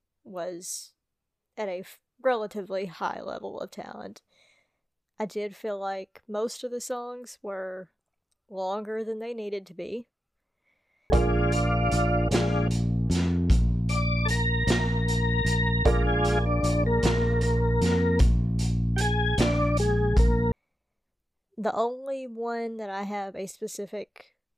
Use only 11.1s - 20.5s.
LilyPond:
<<
  \new Staff \with { instrumentName = "Upright piano" } { \time 12/8 \key bes \phrygian \tempo 4. = 51 <f' aes' bes' d''>1. | <f' aes' bes' d''>1. | }
  \new Staff \with { instrumentName = "Tonewheel organ" } { \time 12/8 \key bes \phrygian << { r2. r8 d''8 <a' bes'>2~ | <a' bes'>16 aes'8 d'8 bes8. bes4 r4 <g' aes'>8 d'8 aes8 bes8 | } \\ { <aes d' f'>4. <aes d' f'>8 r1 | <aes d' f'>8 r1 r4. | } >> }
  \new Staff \with { instrumentName = "Fingered electric bass" } { \clef bass \time 12/8 \key bes \phrygian bes,,4 bes,,8 bes,,4 f,8 bes,,4. bes,,4 bes,,8 | bes,,4 bes,,8 bes,,4 f,8 bes,,4. bes,,4 bes,,8 | }
  \new DrumStaff \with { instrumentName = "Drums" } \drummode { \time 12/8 <hh bd>8 hh8 hh8 <hh sn>8 hh8 <hh sn>8 <hh bd>8 hh8 hh8 <hh sn>8 hh8 hh8 | <hh bd>8 hh8 hh8 <hh sn>8 hh8 <hh sn>8 <hh bd>8 hh8 hh8 <hh sn>8 hh8 <hh bd>8 | }
>>